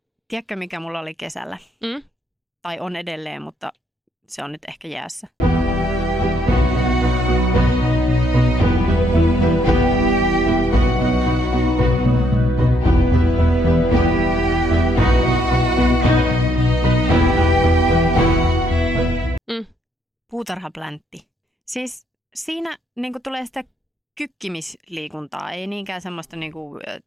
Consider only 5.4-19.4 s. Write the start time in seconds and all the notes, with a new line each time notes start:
Already playing: E1 G3 B3 E4 B4
5.41 E1 E2 E3 B3 G4 G5, taiko
5.69 E2
5.95 E2
6.21 E1 E2 B3 E4 G4 E5
6.47 B1 B2 F#3 B3 D#4 F#4 F#5, taiko
6.74 B1 B2 B3 D#4 F#4 D#5
7.01 B1 B2 B3 D#4 B4
7.28 B1 B2 B3 F#4 D#5
7.54 B1 B2 B3 D#4 F#4 D#5, taiko
7.82 B2
8.08 B2 D#4 D#5
8.34 B1 B2 B3 F#4 B4 D#5
8.60 E1 E2 E3 G3 B3 E4 G4 B4, taiko
8.87 E1 E2 G3 B3 G4 E5
9.13 E1 E2 B3 E4 B4
9.40 E1 E2 E3 B3 G4 E5
9.67 E1 E2 E3 B3 G4 G5, taiko
9.93 E2
10.20 E2
10.46 E1 E2 B3 E4 G4 E5
10.72 B1 B2 F#3 B3 D#4 F#4 B4 F#5, taiko
10.99 B1 B2 B3 D#4 F#4 D#5
11.26 B1 B2 B3 D#4 B4
11.52 B1 B2 B3 F#4 D#5
11.79 B1 B2 B3 F#4, taiko
12.05 B2, taiko high
12.32 B2, taiko high
12.58 B1 B2 B3 F#4 B4 D#5, taiko low
12.85 E1 E2 E3 G3 B3 E4 G4 B4, taiko
13.11 E1 E2 G3 B3 G4 E5
13.38 E1 E2 B3 E4 B4
13.64 E1 E2 E3 B3 G4 E5
13.91 E1 E2 E3 B3 G4 G5, taiko
14.18 E2
14.45 E2
14.71 E1 E2 B3 E4 G4 E5
14.97 B1 B2 F#3 B3 D#4 F#4 D#5 F#5, taiko
15.23 B1 B2 B3 D#4 B4 D#5
15.51 B1 B2 B3 F#4 B4
15.77 B1 B2 B3 F#4 B4 D#5
16.03 B1 B2 B3 D#4 F#4 D#5, taiko
16.31 B2
16.58 B2 D#4 D#5
16.84 B1 B2 B3 B4 D#5
17.10 E1 E2 E3 B3 E4 G4 B4 G5, taiko
17.36 E1 E2 G3 B3 B4 E5
17.62 E1 E2 B3 E4 G4 B4
17.88 E1 E2 E3 B3 B4 E5
18.15 E1 E2 E3 B3 E4 F#4 G4 F#5, taiko
18.44 E2
18.70 E2 E4 E5
18.95 E1 E2 B3 E4 B4 E5
19.23 B1, swell